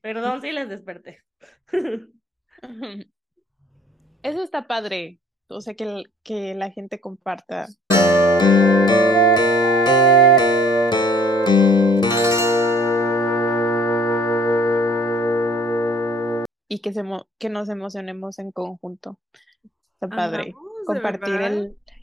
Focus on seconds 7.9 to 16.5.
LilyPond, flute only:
\new Staff \with { instrumentName = "Flute" } { \time 4/4 \key bes \major \tempo 4 = 54 d''8 c''8 d''16 f''16 ees''16 g''16 f''8 ees''16 d''16 c''4 | bes'1 | }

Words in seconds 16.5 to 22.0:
y que, se que nos emocionemos en conjunto. Está padre. Compartir el,